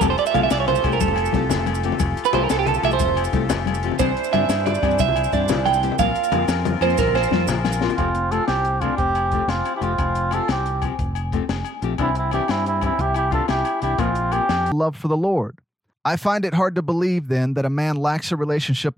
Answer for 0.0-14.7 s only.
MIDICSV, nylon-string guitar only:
0, 0, Header, 1, 3, 480
1, 0, Start_track
1, 0, Key_signature, -1, "major"
1, 0, Tempo, 332594
1, 32, Time_signature, 12, 3, 24, 8
1, 21241, End_track
2, 0, Start_track
2, 0, Title_t, "Nylon-string guitar"
2, 0, Program_c, 0, 24
2, 0, Note_on_c, 0, 53, 73
2, 5, Note_on_c, 0, 57, 77
2, 9, Note_on_c, 0, 60, 69
2, 22, Note_on_c, 0, 67, 81
2, 157, Note_off_c, 0, 53, 0
2, 162, Note_off_c, 0, 57, 0
2, 164, Note_off_c, 0, 60, 0
2, 171, Note_off_c, 0, 67, 0
2, 481, Note_on_c, 0, 53, 61
2, 494, Note_on_c, 0, 57, 64
2, 501, Note_on_c, 0, 60, 62
2, 512, Note_on_c, 0, 67, 57
2, 640, Note_off_c, 0, 53, 0
2, 646, Note_off_c, 0, 57, 0
2, 650, Note_off_c, 0, 60, 0
2, 655, Note_off_c, 0, 67, 0
2, 1206, Note_on_c, 0, 53, 60
2, 1221, Note_on_c, 0, 57, 55
2, 1232, Note_on_c, 0, 60, 56
2, 1240, Note_on_c, 0, 67, 61
2, 1361, Note_off_c, 0, 53, 0
2, 1368, Note_off_c, 0, 57, 0
2, 1374, Note_off_c, 0, 60, 0
2, 1378, Note_off_c, 0, 67, 0
2, 1925, Note_on_c, 0, 53, 53
2, 1930, Note_on_c, 0, 57, 56
2, 1946, Note_on_c, 0, 60, 59
2, 1954, Note_on_c, 0, 67, 62
2, 2080, Note_off_c, 0, 53, 0
2, 2082, Note_off_c, 0, 57, 0
2, 2090, Note_off_c, 0, 60, 0
2, 2094, Note_off_c, 0, 67, 0
2, 2651, Note_on_c, 0, 53, 67
2, 2666, Note_on_c, 0, 57, 65
2, 2670, Note_on_c, 0, 60, 70
2, 2676, Note_on_c, 0, 67, 73
2, 2801, Note_off_c, 0, 53, 0
2, 2809, Note_off_c, 0, 57, 0
2, 2811, Note_off_c, 0, 60, 0
2, 2814, Note_off_c, 0, 67, 0
2, 3368, Note_on_c, 0, 53, 57
2, 3374, Note_on_c, 0, 57, 58
2, 3390, Note_on_c, 0, 60, 62
2, 3395, Note_on_c, 0, 67, 63
2, 3519, Note_off_c, 0, 53, 0
2, 3522, Note_off_c, 0, 57, 0
2, 3529, Note_off_c, 0, 60, 0
2, 3532, Note_off_c, 0, 67, 0
2, 4078, Note_on_c, 0, 53, 59
2, 4087, Note_on_c, 0, 57, 60
2, 4093, Note_on_c, 0, 60, 61
2, 4106, Note_on_c, 0, 67, 64
2, 4233, Note_off_c, 0, 53, 0
2, 4237, Note_off_c, 0, 57, 0
2, 4240, Note_off_c, 0, 60, 0
2, 4246, Note_off_c, 0, 67, 0
2, 4805, Note_on_c, 0, 53, 60
2, 4812, Note_on_c, 0, 57, 65
2, 4818, Note_on_c, 0, 60, 66
2, 4830, Note_on_c, 0, 67, 75
2, 4955, Note_off_c, 0, 53, 0
2, 4958, Note_off_c, 0, 57, 0
2, 4961, Note_off_c, 0, 60, 0
2, 4968, Note_off_c, 0, 67, 0
2, 5539, Note_on_c, 0, 53, 58
2, 5548, Note_on_c, 0, 57, 62
2, 5555, Note_on_c, 0, 60, 62
2, 5565, Note_on_c, 0, 67, 61
2, 5681, Note_off_c, 0, 53, 0
2, 5685, Note_off_c, 0, 57, 0
2, 5689, Note_off_c, 0, 60, 0
2, 5694, Note_off_c, 0, 67, 0
2, 5761, Note_on_c, 0, 52, 75
2, 5765, Note_on_c, 0, 60, 77
2, 5777, Note_on_c, 0, 62, 78
2, 5783, Note_on_c, 0, 67, 74
2, 5911, Note_off_c, 0, 52, 0
2, 5914, Note_off_c, 0, 60, 0
2, 5919, Note_off_c, 0, 62, 0
2, 5923, Note_off_c, 0, 67, 0
2, 6239, Note_on_c, 0, 52, 57
2, 6256, Note_on_c, 0, 60, 57
2, 6262, Note_on_c, 0, 62, 64
2, 6277, Note_on_c, 0, 67, 64
2, 6390, Note_off_c, 0, 52, 0
2, 6398, Note_off_c, 0, 60, 0
2, 6401, Note_off_c, 0, 62, 0
2, 6409, Note_off_c, 0, 67, 0
2, 6953, Note_on_c, 0, 52, 59
2, 6961, Note_on_c, 0, 60, 61
2, 6974, Note_on_c, 0, 62, 60
2, 6982, Note_on_c, 0, 67, 60
2, 7106, Note_off_c, 0, 52, 0
2, 7109, Note_off_c, 0, 60, 0
2, 7116, Note_off_c, 0, 62, 0
2, 7120, Note_off_c, 0, 67, 0
2, 7688, Note_on_c, 0, 52, 53
2, 7692, Note_on_c, 0, 60, 66
2, 7699, Note_on_c, 0, 62, 56
2, 7712, Note_on_c, 0, 67, 62
2, 7832, Note_off_c, 0, 52, 0
2, 7834, Note_off_c, 0, 60, 0
2, 7837, Note_off_c, 0, 62, 0
2, 7844, Note_off_c, 0, 67, 0
2, 8394, Note_on_c, 0, 52, 60
2, 8412, Note_on_c, 0, 60, 60
2, 8425, Note_on_c, 0, 67, 64
2, 8544, Note_off_c, 0, 52, 0
2, 8553, Note_off_c, 0, 60, 0
2, 8560, Note_off_c, 0, 67, 0
2, 8646, Note_on_c, 0, 53, 77
2, 8658, Note_on_c, 0, 58, 77
2, 8666, Note_on_c, 0, 60, 78
2, 8672, Note_on_c, 0, 65, 80
2, 8790, Note_off_c, 0, 53, 0
2, 8796, Note_off_c, 0, 58, 0
2, 8800, Note_off_c, 0, 60, 0
2, 8803, Note_off_c, 0, 65, 0
2, 9131, Note_on_c, 0, 53, 57
2, 9140, Note_on_c, 0, 58, 61
2, 9148, Note_on_c, 0, 60, 68
2, 9156, Note_on_c, 0, 65, 69
2, 9272, Note_off_c, 0, 53, 0
2, 9276, Note_off_c, 0, 58, 0
2, 9281, Note_off_c, 0, 60, 0
2, 9285, Note_off_c, 0, 65, 0
2, 9836, Note_on_c, 0, 53, 55
2, 9859, Note_on_c, 0, 58, 63
2, 9865, Note_on_c, 0, 60, 63
2, 9868, Note_on_c, 0, 65, 64
2, 9984, Note_off_c, 0, 53, 0
2, 9996, Note_off_c, 0, 58, 0
2, 9998, Note_off_c, 0, 60, 0
2, 10000, Note_off_c, 0, 65, 0
2, 10553, Note_on_c, 0, 53, 58
2, 10565, Note_on_c, 0, 58, 60
2, 10571, Note_on_c, 0, 60, 68
2, 10578, Note_on_c, 0, 65, 64
2, 10702, Note_off_c, 0, 53, 0
2, 10708, Note_off_c, 0, 58, 0
2, 10711, Note_off_c, 0, 60, 0
2, 10715, Note_off_c, 0, 65, 0
2, 11280, Note_on_c, 0, 53, 62
2, 11290, Note_on_c, 0, 58, 78
2, 11306, Note_on_c, 0, 60, 73
2, 11312, Note_on_c, 0, 65, 76
2, 11426, Note_off_c, 0, 53, 0
2, 11431, Note_off_c, 0, 58, 0
2, 11439, Note_off_c, 0, 60, 0
2, 11442, Note_off_c, 0, 65, 0
2, 11508, Note_on_c, 0, 53, 57
2, 11516, Note_on_c, 0, 60, 64
2, 11518, Note_on_c, 0, 57, 60
2, 11528, Note_on_c, 0, 67, 68
2, 11660, Note_off_c, 0, 53, 0
2, 11664, Note_off_c, 0, 60, 0
2, 11665, Note_off_c, 0, 57, 0
2, 11670, Note_off_c, 0, 67, 0
2, 11995, Note_on_c, 0, 53, 49
2, 12001, Note_on_c, 0, 57, 51
2, 12015, Note_on_c, 0, 60, 49
2, 12017, Note_on_c, 0, 67, 50
2, 12144, Note_off_c, 0, 53, 0
2, 12147, Note_off_c, 0, 57, 0
2, 12154, Note_off_c, 0, 60, 0
2, 12155, Note_off_c, 0, 67, 0
2, 12726, Note_on_c, 0, 53, 50
2, 12736, Note_on_c, 0, 57, 50
2, 12747, Note_on_c, 0, 60, 56
2, 12759, Note_on_c, 0, 67, 51
2, 12870, Note_off_c, 0, 53, 0
2, 12875, Note_off_c, 0, 57, 0
2, 12880, Note_off_c, 0, 60, 0
2, 12886, Note_off_c, 0, 67, 0
2, 13459, Note_on_c, 0, 53, 48
2, 13467, Note_on_c, 0, 57, 49
2, 13479, Note_on_c, 0, 60, 51
2, 13488, Note_on_c, 0, 67, 49
2, 13597, Note_off_c, 0, 53, 0
2, 13601, Note_off_c, 0, 57, 0
2, 13608, Note_off_c, 0, 60, 0
2, 13612, Note_off_c, 0, 67, 0
2, 14153, Note_on_c, 0, 53, 48
2, 14165, Note_on_c, 0, 57, 47
2, 14172, Note_on_c, 0, 60, 50
2, 14179, Note_on_c, 0, 67, 57
2, 14305, Note_off_c, 0, 53, 0
2, 14311, Note_off_c, 0, 57, 0
2, 14315, Note_off_c, 0, 60, 0
2, 14318, Note_off_c, 0, 67, 0
2, 14876, Note_on_c, 0, 53, 46
2, 14889, Note_on_c, 0, 57, 56
2, 14895, Note_on_c, 0, 60, 52
2, 14907, Note_on_c, 0, 67, 61
2, 15028, Note_off_c, 0, 53, 0
2, 15034, Note_off_c, 0, 57, 0
2, 15037, Note_off_c, 0, 60, 0
2, 15044, Note_off_c, 0, 67, 0
2, 15621, Note_on_c, 0, 53, 44
2, 15642, Note_on_c, 0, 60, 54
2, 15655, Note_on_c, 0, 67, 60
2, 15762, Note_off_c, 0, 53, 0
2, 15772, Note_off_c, 0, 60, 0
2, 15778, Note_off_c, 0, 67, 0
2, 16349, Note_on_c, 0, 53, 58
2, 16355, Note_on_c, 0, 57, 51
2, 16363, Note_on_c, 0, 60, 58
2, 16376, Note_on_c, 0, 67, 54
2, 16487, Note_off_c, 0, 53, 0
2, 16490, Note_off_c, 0, 57, 0
2, 16494, Note_off_c, 0, 60, 0
2, 16500, Note_off_c, 0, 67, 0
2, 17056, Note_on_c, 0, 53, 61
2, 17071, Note_on_c, 0, 57, 55
2, 17085, Note_on_c, 0, 60, 59
2, 17086, Note_on_c, 0, 67, 64
2, 17201, Note_off_c, 0, 53, 0
2, 17209, Note_off_c, 0, 57, 0
2, 17216, Note_off_c, 0, 60, 0
2, 17217, Note_off_c, 0, 67, 0
2, 17301, Note_on_c, 0, 52, 64
2, 17310, Note_on_c, 0, 60, 71
2, 17316, Note_on_c, 0, 62, 72
2, 17318, Note_on_c, 0, 67, 70
2, 17444, Note_off_c, 0, 52, 0
2, 17449, Note_off_c, 0, 60, 0
2, 17452, Note_off_c, 0, 62, 0
2, 17453, Note_off_c, 0, 67, 0
2, 17780, Note_on_c, 0, 52, 51
2, 17788, Note_on_c, 0, 60, 55
2, 17801, Note_on_c, 0, 62, 58
2, 17806, Note_on_c, 0, 67, 54
2, 17924, Note_off_c, 0, 52, 0
2, 17929, Note_off_c, 0, 60, 0
2, 17935, Note_off_c, 0, 62, 0
2, 17938, Note_off_c, 0, 67, 0
2, 18491, Note_on_c, 0, 52, 49
2, 18511, Note_on_c, 0, 60, 52
2, 18516, Note_on_c, 0, 62, 52
2, 18524, Note_on_c, 0, 67, 49
2, 18641, Note_off_c, 0, 52, 0
2, 18651, Note_off_c, 0, 60, 0
2, 18654, Note_off_c, 0, 62, 0
2, 18658, Note_off_c, 0, 67, 0
2, 19210, Note_on_c, 0, 52, 49
2, 19222, Note_on_c, 0, 60, 53
2, 19231, Note_on_c, 0, 62, 52
2, 19238, Note_on_c, 0, 67, 50
2, 19362, Note_off_c, 0, 52, 0
2, 19368, Note_off_c, 0, 60, 0
2, 19372, Note_off_c, 0, 62, 0
2, 19376, Note_off_c, 0, 67, 0
2, 19937, Note_on_c, 0, 52, 48
2, 19957, Note_on_c, 0, 62, 55
2, 19961, Note_on_c, 0, 67, 56
2, 20086, Note_off_c, 0, 52, 0
2, 20097, Note_off_c, 0, 62, 0
2, 20098, Note_off_c, 0, 67, 0
2, 20178, Note_on_c, 0, 53, 64
2, 20180, Note_on_c, 0, 58, 73
2, 20187, Note_on_c, 0, 60, 66
2, 20192, Note_on_c, 0, 65, 70
2, 20327, Note_off_c, 0, 53, 0
2, 20328, Note_off_c, 0, 58, 0
2, 20331, Note_off_c, 0, 60, 0
2, 20334, Note_off_c, 0, 65, 0
2, 20654, Note_on_c, 0, 53, 50
2, 20661, Note_on_c, 0, 58, 54
2, 20671, Note_on_c, 0, 60, 57
2, 20679, Note_on_c, 0, 65, 55
2, 20806, Note_off_c, 0, 53, 0
2, 20810, Note_off_c, 0, 58, 0
2, 20814, Note_off_c, 0, 60, 0
2, 20818, Note_off_c, 0, 65, 0
2, 21241, End_track
3, 0, Start_track
3, 0, Title_t, "Muted nylon-string guitar strokes"
3, 8427, Note_on_c, 9, 29, 69
3, 8571, Note_off_c, 9, 29, 0
3, 19947, Note_on_c, 9, 29, 51
3, 20091, Note_off_c, 9, 29, 0
3, 21241, End_track
0, 0, End_of_file